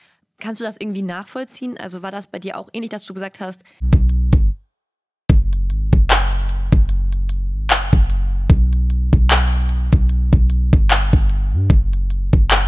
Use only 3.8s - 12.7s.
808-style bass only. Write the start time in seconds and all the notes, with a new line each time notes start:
Already playing: B1
3.93 B1
4.33 G1
5.30 F#1
5.70 G#1
5.93 F#1
6.73 F#1
7.53 G#1
7.70 F#1
7.93 F#1
8.50 B1
9.13 B1
9.93 B1
10.33 B1
10.73 G1
11.13 G1
11.53 G2
11.70 F#1
12.33 F#1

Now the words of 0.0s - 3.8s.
Kannst du das irgendwie nachvollziehen? Also war das bei dir auch ähnlich, dass du gesagt hast,